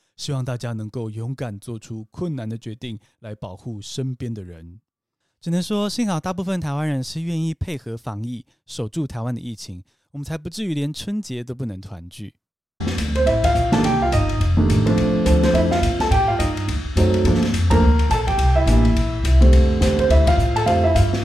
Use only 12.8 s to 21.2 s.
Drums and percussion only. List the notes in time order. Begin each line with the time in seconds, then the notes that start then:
12.87 snare
12.98 hi-hat pedal, ride
13.15 ride
13.27 ride
13.44 kick, ride
13.55 hi-hat pedal
13.72 snare, ride
13.84 ride
14.12 hi-hat pedal, ride
14.29 ride
14.41 ride
14.70 hi-hat pedal, ride
14.87 ride
14.98 ride
15.26 hi-hat pedal, ride
15.43 snare, ride
15.55 ride
15.71 snare
15.83 hi-hat pedal, ride
16.00 snare, ride
16.12 ride
16.40 hi-hat pedal, ride
16.57 ride
16.68 ride
16.97 hi-hat pedal, ride
17.14 ride
17.25 ride
17.35 snare
17.42 snare, ride
17.54 hi-hat pedal, ride
17.71 kick, ride
17.99 ride
18.11 hi-hat pedal, ride
18.27 kick, ride
18.39 ride
18.67 hi-hat pedal, ride
18.85 ride
18.96 ride
19.25 hi-hat pedal, ride
19.42 ride
19.53 ride
19.82 snare, hi-hat pedal, ride
19.98 kick, ride
20.10 ride
20.27 kick, ride
20.39 hi-hat pedal
20.56 ride
20.67 ride
20.96 hi-hat pedal, ride
21.13 snare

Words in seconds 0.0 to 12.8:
希望大家能够勇敢做出困难的决定，来保护身边的人。只能说，幸好大部分台湾人是愿意配合防疫，守住台湾的疫情，我们才不至于连春节都不能团聚。